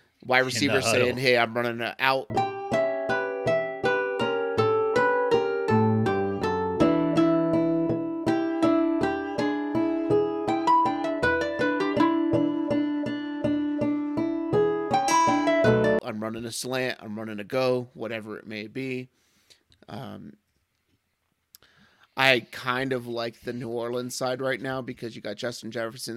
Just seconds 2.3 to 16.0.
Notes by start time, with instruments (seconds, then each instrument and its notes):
2.34 steel-string acoustic guitar A2 G4, resonator guitar played with a steel bar G5
2.72 steel-string acoustic guitar C#4, resonator guitar played with a steel bar E5
3.09 steel-string acoustic guitar G4, resonator guitar played with a steel bar B4
3.46 steel-string acoustic guitar E3, resonator guitar played with a steel bar E5
3.84 steel-string acoustic guitar G4, resonator guitar played with a steel bar B4
4.19 steel-string acoustic guitar C#4, resonator guitar played with a steel bar A#4
4.57 steel-string acoustic guitar A2 G4, resonator guitar played with a steel bar A4
4.96 steel-string acoustic guitar C#4, resonator guitar played with a steel bar B4
5.31 steel-string acoustic guitar G4, resonator guitar played with a steel bar A#4
5.68 steel-string acoustic guitar A2, resonator guitar played with a steel bar A4
6.06 steel-string acoustic guitar G2, resonator guitar played with a steel bar G4
6.41 steel-string acoustic guitar F#2, resonator guitar played with a steel bar A4
6.80 steel-string acoustic guitar E2 E3 D4, resonator guitar played with a steel bar E4
7.16 steel-string acoustic guitar D4, resonator guitar played with a steel bar E4
7.53 steel-string acoustic guitar E4
7.89 steel-string acoustic guitar E3
8.27 steel-string acoustic guitar E4, resonator guitar played with a steel bar G4
8.62 steel-string acoustic guitar D4, resonator guitar played with a steel bar E4
9.01 steel-string acoustic guitar E2 E4, resonator guitar played with a steel bar G4
9.38 steel-string acoustic guitar D4, resonator guitar played with a steel bar G#4
9.75 steel-string acoustic guitar E4
10.10 steel-string acoustic guitar E3 G#4
10.48 steel-string acoustic guitar E4, resonator guitar played with a steel bar G5
10.67 resonator guitar played with a steel bar B5
10.85 steel-string acoustic guitar D4, resonator guitar played with a steel bar G5
11.04 resonator guitar played with a steel bar E5
11.22 steel-string acoustic guitar E2 E4, resonator guitar played with a steel bar B4
11.41 resonator guitar played with a steel bar D5
11.59 steel-string acoustic guitar D4, resonator guitar played with a steel bar B4
11.80 resonator guitar played with a steel bar G4
11.96 steel-string acoustic guitar D4, resonator guitar played with a steel bar E4
12.33 steel-string acoustic guitar E3 D4
12.70 steel-string acoustic guitar D4
13.06 steel-string acoustic guitar D4
13.44 steel-string acoustic guitar E2 D4
13.81 steel-string acoustic guitar D4
14.17 steel-string acoustic guitar E4
14.53 steel-string acoustic guitar E3 G#4
14.91 steel-string acoustic guitar C#4, resonator guitar played with a steel bar G5
15.08 steel-string acoustic guitar E4, resonator guitar played with a steel bar B5
15.27 steel-string acoustic guitar D4, resonator guitar played with a steel bar G5
15.47 resonator guitar played with a steel bar E5
15.64 steel-string acoustic guitar B2 F#3 A3 D#4 A4, resonator guitar played with a steel bar B4
15.84 resonator guitar played with a steel bar D5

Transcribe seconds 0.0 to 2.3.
Wide receiver saying, "Hey, I'm running a out.